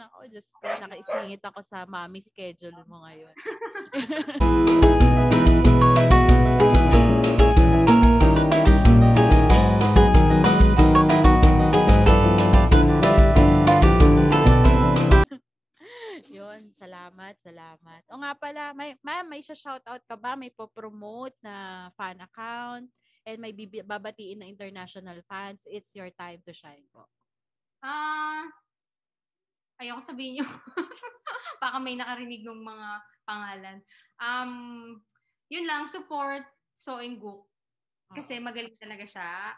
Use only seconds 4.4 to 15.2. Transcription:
Already playing: E3 G#3 B3 G#4 B4 E5
4.67 D#4 G#4 B4 E5, cross-stick, ride
4.82 G#3 B3 D#4 G#4 B4 E5, kick, ride
5.00 B2, kick, cross-stick, ride
5.17 G#4 B4 E5
5.30 E3 G#3 B3 D#4 G#4 B4 E5, cross-stick, ride
5.45 G#4 B4 E5, kick, ride
5.64 B2 E3 G#3 B3 G#4 B4 E5, kick, cross-stick, ride
5.81 C#5
5.96 D#4 E4 G#4 B4 E5, cross-stick, ride
6.10 G#3 B3 F#4 G#4 B4 E5, kick, ride
6.28 B2, kick, cross-stick, ride
6.45 G#4 B4 E5
6.59 G#3 B3 D#4 G#4 B4 E5, ride
6.72 E3 G#4 B4 E5, kick, cross-stick, ride
6.92 A#2 G#3 C#4 E4 A#4 C#5 E5 G#5, kick, cross-stick, ride
7.08 G#3 C#4 E4
7.23 A#4 C#5 E5 G#5, cross-stick, ride
7.38 G#3 C#4 E4 G#4 A#4 C#5 E5 G#5, kick, ride
7.56 A#2 E3 G#3 C#4 E4, kick, cross-stick, ride
7.73 C#5 E5 G#5
7.87 A#3 A#4 C#5 E5 G#5, cross-stick, ride
8.02 C#5 E5 G#5, kick, ride
8.20 D#3 G3 C#4 D#4 E4 G4 C#5 D#5, kick, cross-stick, ride
8.36 B4
8.51 D#4 E4 G4 C#5 D#5, cross-stick, ride
8.65 G3 C#4 E4 G4 C#5 D#5, kick, ride
8.85 A#2, kick, cross-stick, ride
9.01 G4 C#5 D#5
9.15 G3 C#4 D#4 E4 G4 G#4 C#5 D#5, ride
9.29 D#3 G4 C#5 D#5, kick, cross-stick, ride
9.49 G#2 F#3 B3 D#4 F#4 G#4 B4 D#5, kick, cross-stick, ride
9.80 F#4 G#4 B4 D#5, cross-stick, ride
9.95 F#3 B3 D#4 F#4 G#4 B4 D#5, kick, ride
10.14 D#3, kick, cross-stick, ride
10.30 F#3 B3 D#4 G#4 B4 D#5
10.44 G#3 F#4 G#4 B4 D#5, cross-stick, ride
10.58 G#4 B4 D#5, kick, ride
10.76 G#2 D#3 F#3 B3 D#4 F#4 G#4 B4 D#5, kick, cross-stick, ride
10.95 C#5
11.09 E4 F#4 G#4 B4 D#5, cross-stick, ride
11.24 F#3 B3 D#4 F#4 G#4 B4 D#5, kick, ride
11.43 D#3, kick, cross-stick, ride
11.59 G#4 B4 D#5
11.73 F#3 B3 D#4 F#4 G#4 B4 D#5, ride
11.87 G#2 G#4 B4 D#5, kick, cross-stick, ride
12.06 G2 F3 B3 E4 F4 G4 A4 B4 D5, kick, cross-stick, ride
12.23 F3 B3 E4
12.37 F4 G4 B4 D5, cross-stick, ride
12.53 F4 G4 B4 D5, kick, ride
12.71 D3 F3 B3 E4 B4, kick, cross-stick, ride
12.88 G4 B4 D5
13.02 G3 F4 G4 B4 D5 E5, cross-stick, ride
13.18 G4 B4, kick, ride
13.35 G2 D3 F3 B3 E4 F4 G4 B4 D5, kick, cross-stick, ride
13.66 F4 G4 B4 D5, cross-stick, ride
13.81 F3 B3 E4 G4 B4 D5, kick, ride
14.00 D3, kick, cross-stick, ride
14.17 G4 B4 D5
14.30 F3 B3 E4 F4 G4 A4 B4 D5, ride
14.44 B2 G4 B4 D5, kick, cross-stick, ride
14.64 C3 E3 B3 D4 E4 B4 C5 E5, kick, cross-stick, ride
14.82 E3 B3 D4
14.95 E4 B4 C5 E5, cross-stick, ride
15.11 E4 G4 B4 C5 E5, kick, ride

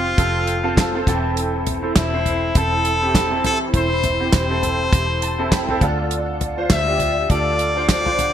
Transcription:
Already playing: F1 C4 F4 G4 A4 C5
0.17 F1 C4 F4 A4, kick, closed hi-hat
0.47 closed hi-hat
0.63 C4 F4 A4
0.77 A5, kick, snare, clap, closed hi-hat
0.94 C4 F4 A4
1.07 E1 E3 C4 E4 A4 G5, kick, snare, closed hi-hat
1.37 closed hi-hat
1.67 closed hi-hat, floor tom
1.82 C4 E4 A4
1.96 E1 E4, kick, snare, clap, closed hi-hat
2.12 C4 E4 C5
2.26 closed hi-hat, floor tom
2.55 E1 C4 E4 A4, kick, closed hi-hat
2.85 closed hi-hat
3.02 C4 E4 G4
3.15 kick, snare, clap, closed hi-hat
3.31 C4 E4 A4
3.44 E3 A4, snare, closed hi-hat, floor tom
3.74 E1 C4 E4 C5, kick, closed hi-hat
4.03 closed hi-hat, floor tom
4.20 C4 E4 G4
4.32 E1 C5, kick, snare, clap, closed hi-hat
4.50 C4 E4 A4
4.63 closed hi-hat, floor tom
4.93 E1 C4 E4 G4, kick, closed hi-hat
5.22 A5, closed hi-hat
5.38 C4 E4 A4
5.52 G5, kick, snare, clap, closed hi-hat
5.69 C4 E4 A4, floor tom
5.81 D2 D3 D4 F4 A4 F5, kick, closed hi-hat, floor tom
6.11 closed hi-hat
6.41 closed hi-hat, floor tom
6.57 D4 F4 C5
6.70 D2 E5, kick, snare, clap, closed hi-hat
6.87 D4 F4 G4
6.99 closed hi-hat, floor tom
7.29 D2 D4 F4 A4 D5, kick, closed hi-hat
7.59 closed hi-hat
7.76 D4 F4 C5
7.89 D5, kick, snare, clap, closed hi-hat
8.05 D4 F4 C5, floor tom
8.19 D3, closed hi-hat, floor tom

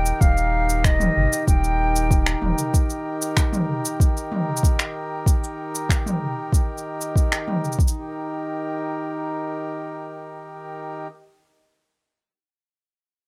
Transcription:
Already playing: D#1 D#3 D#4 G4 A#4 G5
0.06 shaker
0.21 D#1 F5, kick, shaker
0.37 shaker
0.69 shaker
0.84 D#5, finger snap, kick, shaker
1.00 mid tom, shaker
1.17 G1
1.33 shaker
1.48 D#1 G5, kick, shaker
1.64 shaker
1.96 shaker
2.11 kick, shaker
2.26 finger snap, shaker
2.42 D#1, mid tom
2.58 shaker
2.74 kick, shaker
2.90 shaker
3.22 shaker
3.37 finger snap, kick, shaker
3.53 mid tom, shaker
3.85 shaker
4.00 kick, shaker
4.17 shaker
4.32 mid tom
4.57 shaker
4.63 kick, shaker
4.79 finger snap, shaker
5.26 kick, shaker
5.44 shaker
5.75 shaker
5.89 finger snap, kick, shaker
6.06 mid tom, shaker
6.53 kick, shaker
6.78 shaker
7.01 shaker
7.16 kick, shaker
7.32 finger snap, shaker
7.48 mid tom
7.65 shaker
7.72 shaker
7.79 D#3, kick, shaker
7.88 D#4, shaker
7.98 G4
8.08 A#4

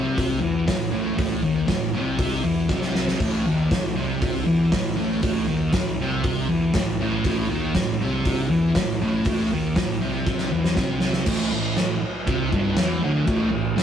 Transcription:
Already playing: C2 C3
0.18 kick, open hi-hat
0.41 E2 E3
0.67 A1 A2, kick, snare, open hi-hat
0.92 A1 A2
1.17 A1 A2, kick, open hi-hat
1.43 D#2 D#3
1.67 A1 A2, kick, snare, open hi-hat
1.93 C2 C3
2.19 kick, open hi-hat
2.44 E2 E3
2.69 C2 C3, kick, snare
2.82 snare
2.95 snare
3.08 snare
3.20 A1 A2, kick, open hi-hat, splash
3.46 D#2 D#3
3.71 A1 A2, kick, snare, open hi-hat
3.95 C2 C3
4.22 kick, open hi-hat
4.45 E2 E3
4.72 A1 A2, kick, snare, open hi-hat
4.96 A1 A2
5.22 A1 A2, kick, open hi-hat
5.48 D#2 D#3
5.73 A1 A2, kick, snare, open hi-hat
6.00 C2 C3
6.24 kick, open hi-hat
6.49 E2 E3
6.74 A1 A2, kick, snare, open hi-hat
7.00 A1 A2
7.24 A1 A2, kick, open hi-hat
7.48 D#2 D#3
7.75 A1 A2, kick, snare, open hi-hat
7.99 C2 C3
8.25 kick, open hi-hat
8.49 E2 E3
8.75 A1 A2, kick, snare, open hi-hat
9.01 A1 A2
9.25 A1 A2, kick, open hi-hat
9.51 D#2 D#3
9.76 A1 A2, kick, snare, open hi-hat
10.01 C2 C3
10.26 kick, snare
10.38 snare
10.52 E2 E3
10.64 snare
10.76 C2 C3, kick, snare
11.00 snare
11.13 snare
11.26 A1 A2, kick, crash
11.53 A1 A2
11.77 A1 A2, snare, crash
12.27 C2 C3, kick, crash
12.52 G1 G2, kick
12.77 E2 E3, snare, crash
13.02 D2 D3
13.27 A1 A2, kick, crash
13.52 A1 A2
13.76 A1 A2, snare, crash

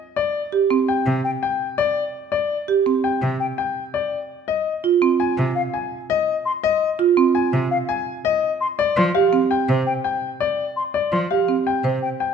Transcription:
0.16 D5
0.53 G4
0.70 C4
0.88 G5
1.06 C3
1.24 G5
1.43 G5
1.78 D5
2.32 D5
2.68 G4
2.86 C4
3.04 G5
3.22 C3
3.40 G5
3.58 G5
3.94 D5
4.48 D#5
4.84 F4
5.02 C4
5.20 G#5
5.38 C3
5.55 F5
5.74 G#5
6.10 D#5
6.45 C6
6.63 D#5
6.99 F4
7.17 C4
7.35 G#5
7.53 C3
7.71 F5
7.89 G#5
8.25 D#5
8.61 C6
8.79 D5
8.97 F3 C6
9.14 G4 F5
9.33 C4
9.51 G5
9.69 C3 C5
9.87 G5
10.04 G5
10.40 D5
10.76 C6
10.94 D5
11.12 F3 C6
11.31 G4 F5
11.49 C4
11.67 G5
11.84 C3 C5
12.02 G5
12.20 G5

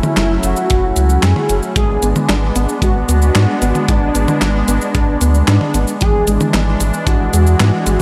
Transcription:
Already playing: F#3 A3 C#4 E4
0.03 mid tom, cabasa
0.17 F#1, snare, clap, closed hi-hat, cabasa
0.43 F#1 F#4, closed hi-hat, cabasa
0.57 cabasa
0.70 F#1, kick, closed hi-hat, cabasa
0.96 C#2, closed hi-hat, cabasa
1.10 cabasa
1.23 F#2 G#4, snare, clap, closed hi-hat, cabasa
1.36 mid tom
1.49 F#1, closed hi-hat, cabasa
1.63 cabasa
1.76 G#1 G#3 B3 D4 G#4, kick, closed hi-hat, cabasa
2.03 G#1 B3, closed hi-hat, cabasa
2.16 mid tom, cabasa
2.29 G#1 D4, snare, clap, closed hi-hat, cabasa
2.56 G#1 B3, closed hi-hat, cabasa
2.69 cabasa
2.82 G#1 G#3 F#4, kick, closed hi-hat, cabasa
3.09 D2 B3, closed hi-hat, cabasa
3.22 cabasa
3.35 G#2 D4, snare, clap, closed hi-hat, cabasa
3.62 G#1 B3, closed hi-hat, cabasa
3.75 mid tom, cabasa
3.88 G#1 G#3 D4, kick, closed hi-hat, cabasa
4.15 G#1 B3, closed hi-hat, cabasa
4.28 mid tom, cabasa
4.42 G#1 D4, snare, clap, closed hi-hat, cabasa
4.68 G#1 B3 D4, closed hi-hat, cabasa
4.81 cabasa
4.95 G#1 G#3, kick, closed hi-hat, cabasa
5.21 D2 B3, closed hi-hat, cabasa
5.35 cabasa
5.48 G#2 D4, snare, clap, closed hi-hat, cabasa
5.61 mid tom
5.74 G#1 B3, closed hi-hat, cabasa
5.88 cabasa
6.01 G#1 E3 G#3 D4 G#4, kick, closed hi-hat, cabasa
6.27 G#1 G#3, closed hi-hat, cabasa
6.41 mid tom, cabasa
6.54 G#1 B3, snare, clap, closed hi-hat, cabasa
6.80 G#1 G#3, closed hi-hat, cabasa
6.94 cabasa
7.07 G#1 E3 F#4, kick, closed hi-hat, cabasa
7.33 E2 G#3, closed hi-hat, cabasa
7.47 cabasa
7.60 G#2 B3, snare, clap, closed hi-hat, cabasa
7.87 G#1 G#3, closed hi-hat, cabasa

